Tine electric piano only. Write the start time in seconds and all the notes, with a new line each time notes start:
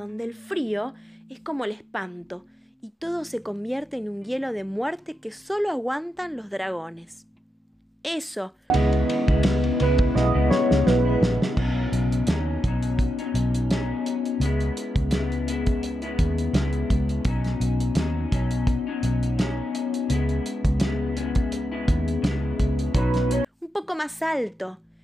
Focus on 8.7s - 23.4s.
8.73 E4 G#4 B4 D#5
10.14 E4 G#4 B4 F#5
10.51 E4 G#4 B4 D#5
22.94 D#4 F#4 B4 C#5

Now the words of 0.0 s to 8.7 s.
donde el frío es como el espanto y todo se convierte en un hielo de muerte que solo aguantan los dragones. Eso,